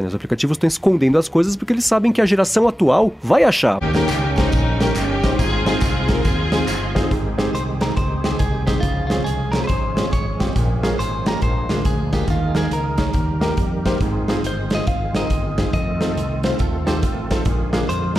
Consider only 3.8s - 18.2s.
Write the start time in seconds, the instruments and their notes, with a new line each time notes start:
Already playing: fingered electric bass D#2, grand piano D#3, string section A#3 C#4 G4, tonewheel organ A#4 D#5 G5 C#6
3.94 string section A#3 C#4 G4, grand piano C#4 D#4 G4 A#4, snare, closed hi-hat, tambourine
4.09 fingered electric bass C#2, clap, closed hi-hat, tambourine
4.36 string section G3 A#3 D#4, grand piano C#4 D#4 G4 C5, kick, snare, closed hi-hat, tambourine
4.52 fingered electric bass A#1, kick, closed hi-hat, tambourine
4.80 grand piano C#4 D#4 G4 A#4, string section G4, snare, closed hi-hat, tambourine
4.95 fingered electric bass G1, string section A#3 C#4 G4, clap, closed hi-hat, tambourine
5.24 grand piano C#4 D#4 G4 C5, kick, snare, closed hi-hat, tambourine
5.32 grand piano C#4 D#4 G4 C5
5.39 fingered electric bass G#1, grand piano G#2, string section C4 F4 G#4, tonewheel organ G#4 F5 C6, kick, closed hi-hat, tambourine
5.66 grand piano C4 D#4 F4 G#4, string section G#4, snare, closed hi-hat, tambourine
5.81 fingered electric bass C2, string section G#4, kick, clap, closed hi-hat, tambourine
6.08 grand piano C4 D#4 F4 G#4, string section A#4, kick, snare, closed hi-hat, tambourine
6.25 fingered electric bass D#2, string section C4 F4 G#4, kick, closed hi-hat, tambourine
6.52 grand piano C4 D#4 F4 G#4, snare, closed hi-hat, tambourine
6.67 fingered electric bass G1, clap, closed hi-hat, tambourine
6.95 grand piano C4 D#4 F4 G#4, kick, snare, closed hi-hat, tambourine
7.03 grand piano C4 D#4 F4 G#4
7.10 fingered electric bass G#1, grand piano G#2, tonewheel organ D#3 G#3 C4 G4 G#4, kick, closed hi-hat
7.38 grand piano C4 D#4 G4 G#4, snare, closed hi-hat
7.54 fingered electric bass C2, clean electric guitar C5, closed hi-hat
7.81 grand piano C4 D#4 G4 G#4, clean electric guitar A#4, snare, closed hi-hat
7.97 fingered electric bass C#2, clean electric guitar C5, kick, closed hi-hat
8.24 grand piano C4 D#4 G4 G#4, snare, closed hi-hat
8.39 fingered electric bass C2, clean electric guitar G#4, kick, closed hi-hat
8.67 grand piano C4 D#4 G4 G#4, clean electric guitar G4, kick, snare, closed hi-hat
8.80 fingered electric bass C#2, grand piano C#3, tonewheel organ F3 C#4 G#4, clean electric guitar F4, kick, closed hi-hat
9.07 grand piano C4 C#4 G#4, clean electric guitar F4, snare, closed hi-hat
9.11 grand piano F4
9.24 fingered electric bass C2, clean electric guitar G#4, closed hi-hat
9.52 grand piano C4 C#4 F4 G#4, clean electric guitar A#4, snare, closed hi-hat
9.64 clean electric guitar B4 C5
9.69 fingered electric bass G#1, kick, closed hi-hat
9.97 grand piano C4 C#4 F4 G#4, snare, closed hi-hat
10.13 fingered electric bass G#1, clean electric guitar C#5, kick, closed hi-hat
10.40 grand piano C4 C#4 F4 G4, kick, snare, closed hi-hat
10.56 fingered electric bass A#1, grand piano A#2, tonewheel organ F3 A#3, kick, closed hi-hat
10.83 grand piano A#3 C#4 F4 G#4, snare, closed hi-hat
10.98 fingered electric bass G#1, clean electric guitar C5, closed hi-hat
11.26 grand piano A#3 C#4 F4 G4, clean electric guitar A#4, snare, closed hi-hat
11.42 fingered electric bass A#1, grand piano A#2, tonewheel organ D4, clean electric guitar C5, kick, closed hi-hat
11.69 fingered electric bass D2, grand piano A#3 D4 F4 G#4, snare, closed hi-hat
11.85 fingered electric bass D2, clean electric guitar G#4, kick, closed hi-hat
12.13 grand piano A#3 D4 F4 G#4, clean electric guitar G4, kick, snare, closed hi-hat
12.28 fingered electric bass D#2, grand piano D#3, tonewheel organ D#3 G#3 A#4, clean electric guitar F4, kick, closed hi-hat
12.55 grand piano A#3 D#4 G#4 A#4, clean electric guitar G#4, snare, closed hi-hat
12.71 fingered electric bass C#2, clean electric guitar A#4, closed hi-hat
12.97 grand piano A#3 D#4 G#4 C#5, kick, snare, closed hi-hat
13.13 fingered electric bass D#2, grand piano D#3, tonewheel organ G3 G4, kick, closed hi-hat
13.41 grand piano A#3 D#4 G4 A#4, snare, closed hi-hat
13.57 fingered electric bass F2, kick, closed hi-hat
13.85 grand piano A#3 D#4 G4 C5, kick, snare, closed hi-hat
14.00 fingered electric bass G#1, grand piano G#2, tonewheel organ D#3 G#3 C4 F4 G#4, kick, closed hi-hat
14.28 grand piano C4 D#4 F4 G#4, snare, closed hi-hat
14.43 fingered electric bass G1, clean electric guitar C5, closed hi-hat
14.70 grand piano C4 D#4 F4 G#4, snare, closed hi-hat
14.75 clean electric guitar D#5
14.87 fingered electric bass G#1, clean electric guitar F5, kick, closed hi-hat
15.15 grand piano C4 D#4 F4 A#4, clean electric guitar D#5, snare, closed hi-hat
15.30 fingered electric bass G1, kick, closed hi-hat
15.58 grand piano C4 D#4 F4 G#4, kick, snare, closed hi-hat
15.73 fingered electric bass F2, tonewheel organ A3 A4, clean electric guitar D#5, kick, closed hi-hat
16.01 grand piano C4 D#4 F4 A4, snare, closed hi-hat
16.16 fingered electric bass C2, closed hi-hat
16.43 grand piano C4 D#4 F4 C5, snare, closed hi-hat
16.59 fingered electric bass D#2, clean electric guitar F4 A4, kick, closed hi-hat
16.87 grand piano C4 D#4 F4 G4, clean electric guitar A4 C5, snare, closed hi-hat
17.03 fingered electric bass A1, clean electric guitar F4, kick, closed hi-hat
17.31 grand piano C4 D#4 F4 A4, kick, snare, closed hi-hat
17.45 fingered electric bass A#1, grand piano A#2, tonewheel organ D3 G#3 A#3 G#4, kick, closed hi-hat
17.73 grand piano A#3 D4 F4 G#4, snare, closed hi-hat
17.89 fingered electric bass F2, clean electric guitar C5, closed hi-hat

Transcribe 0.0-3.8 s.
né? Os aplicativos estão escondendo as coisas porque eles sabem que a geração atual vai achar,